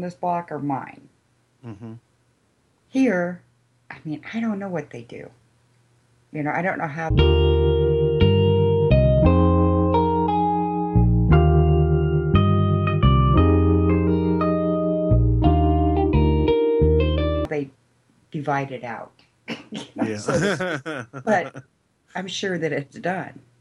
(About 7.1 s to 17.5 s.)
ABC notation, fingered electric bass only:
X:1
M:6/8
L:1/8
Q:3/8=58
K:Eb
V:1 name="Fingered electric bass" clef=bass
E,,3 G,,2 C,, | F,,4- F,, B,,, | E,,3 G,,2 C,, | F,,4- F,, B,,, |
E,,2 D,, z E,,2 |]